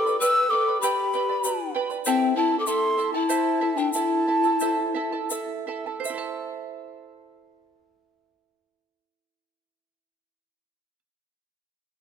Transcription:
Already playing: A4 D6
0.06 B4 D5 B5, shaker
0.20 B4 D5 G5 B5 E6, shaker
0.50 A4 B4 D5 G5 B5 D6
0.68 B4 D5 B5
0.81 G4 B4 D5 G5 B5, shaker
1.13 B4 D5 G5 B5, shaker
1.29 B4 D5 B5
1.44 B4 D5 G5 B5, shaker
1.75 B4 D5 G5 B5
1.90 B4 D5 B5, shaker
2.05 C4 E4 A4 C5 E5 G5 A5, shaker
2.36 E4 A4 E5 A5
2.51 E4 A4 A5
2.59 A4 D6
2.66 E4 A4 E5 A5 C6, shaker
2.98 E4 A4 E5 A5, shaker
3.13 E4 A4 A5
3.29 E4 A4 C5 E5 A5, shaker
3.61 E4 A4 E5 A5
3.77 D4 E4 A4 G5 A5, shaker
3.93 E4 A4 E5 A5, shaker
4.27 E4 A4 E5 A5
4.43 E4 A4 A5, shaker
4.60 E4 A4 C5 E5 A5, shaker
4.94 E4 A4 E5 A5
5.12 E4 A4 A5
5.30 E4 A4 E5 A5, shaker
5.67 E4 A4 E5 A5
5.86 E4 A4 A5
6.00 C5
6.05 E5, shaker
6.10 E4
6.14 A4 A5

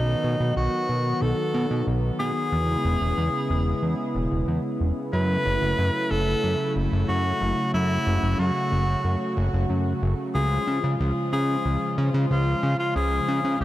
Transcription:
Already playing: B1 D#3 F#3 B3 D#4 F#4
0.24 B2
0.40 B2
0.56 B1 F#4
0.89 B2
1.22 B1 A4
1.54 B2
1.71 B2
1.87 B1
2.19 B2 G#4
2.52 E2 C#3 G#3 E4
2.85 E1
3.01 E1
3.17 E2
3.50 E1
3.82 E2
4.15 E1
4.32 E1
4.48 E2
4.80 E1
5.13 F#2 C#3 F#3 A3 E4 B4
5.46 F#1
5.62 F#1
5.78 F#2
6.11 F#1 A4
6.43 F#2
6.76 F#1
6.92 F#1
7.09 F#2 F#4
7.41 F#1
7.74 F#2 E4 F#4
8.06 F#1
8.23 F#1
8.39 F#2 F#4
8.72 F#1
9.04 F#2
9.37 F#1
9.53 F#1
9.70 F#2
10.02 F#1
10.35 C#2 C#3 F3 G#3 F4 G#4
10.67 C#3
10.84 C#3
11.00 C#2
11.33 C#3 G#4
11.65 C#2
11.98 C#3
12.14 C#3
12.30 C#2 F4
12.63 C#3
12.79 F4
12.96 C#2 G#4
13.28 C#3
13.44 C#3
13.61 C#2 G#4

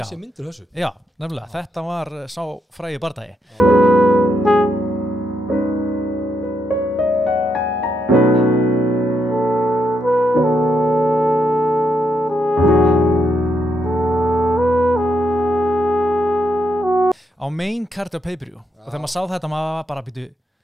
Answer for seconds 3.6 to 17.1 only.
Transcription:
Already playing: B4
3.60 G#2 F#3 B3
3.67 C#4 G#4
4.46 G#4
5.48 G#3 C#4 D#4 B4
6.43 B4
6.71 C#5
6.99 D#5
7.27 F#5
7.55 G#5
7.83 A#5
8.09 B2 F#3 A3 C#4 D#4
8.14 B4
9.31 A4
10.04 B4
10.34 D#3 B3 D#4 F#4 C#5
10.44 A4
12.30 G#4
12.57 E2 B2
12.63 F#3 D#4
12.68 F#4
13.85 A4
14.58 B4
14.97 G#4
16.83 F#4

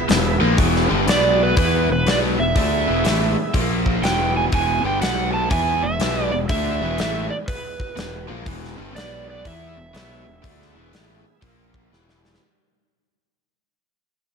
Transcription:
Already playing: B3 E4 G#4 B4 E5
0.08 E1 E2 B2, snare, open hi-hat
0.40 A#1 A#2 F3 A#3
0.57 E1 E2 B2 E3, kick, open hi-hat
0.76 snare
0.89 G1 G2 D3 G3
1.07 B1 B2 F#3 B3 F#4 B4 D5, snare, open hi-hat
1.43 B4
1.57 E2 E3 G#3 B3 E4 G#4 B4, kick, open hi-hat
1.89 E1 E2 B2 B4
2.06 B1 B2 F#3 B3 D5, snare, open hi-hat
2.38 E1 E2 B2 E5
2.56 D2 D3 A3 D4, kick, open hi-hat
2.86 E1 E2 B2 E3
3.04 A1 A2 E3 A3, snare, open hi-hat
3.53 A#1 A#2 F3 A#3 F4 A#4, kick, open hi-hat
3.86 kick
4.03 E1 E2 B2 E3 G#3 B3 E4 G#4 G5, snare, open hi-hat
4.37 G#5
4.52 E1 E2 B2 E3 G#5, kick, open hi-hat
4.83 G1 G2 D3 G3 G5
5.01 B1 B2 F#3 B3 F#4 B4 F#5, snare, open hi-hat
5.34 A5
5.50 E2 E3 G#3 B3 E4 G#4 G#5, kick, open hi-hat
5.83 E1 E2 B2 E5
5.99 B1 B2 F#3 B3, snare, open hi-hat
6.32 E1 E2 B2 D5
6.49 D2 D3 A3 D4 E5, kick, open hi-hat
6.81 E1 E2 B2 E3
6.98 A1 A2 E3 A3, snare, open hi-hat
7.30 D5
7.48 B4, kick, open hi-hat
7.80 kick
7.96 E1 E2 B2, snare, open hi-hat
8.29 A#1 A#2 F3 A#3
8.46 E1 E2 B2 E3, kick, open hi-hat
8.65 snare
8.77 G1 G2 D3 G3
8.95 B1 B2 F#3 B3 F#4 B4 D5, snare, open hi-hat
9.30 D5
9.45 E2 E3 G#3 B3 E4 G#4 E5, kick, open hi-hat
9.77 E1 E2 B2
9.93 B1 B2 F#3 B3, snare, open hi-hat
10.25 E1 E2 B2
10.42 D2 D3 A3 D4, kick, open hi-hat
10.62 snare
10.75 E1 E2 B2 E3
10.93 A1 A2 E3 A3, snare, open hi-hat
11.42 A#1 A#2 F3 A#3 F4 A#4, kick, open hi-hat
11.74 kick
11.92 E1 E2 B2 E3 G#3 B3 E4 G#4, snare
12.09 snare
12.25 snare
12.34 snare

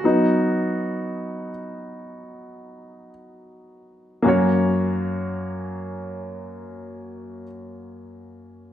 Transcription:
Already playing: F#4
0.04 F#3 B3 D#4
4.22 F#2 A#3 C#4 F#4
4.28 C#5

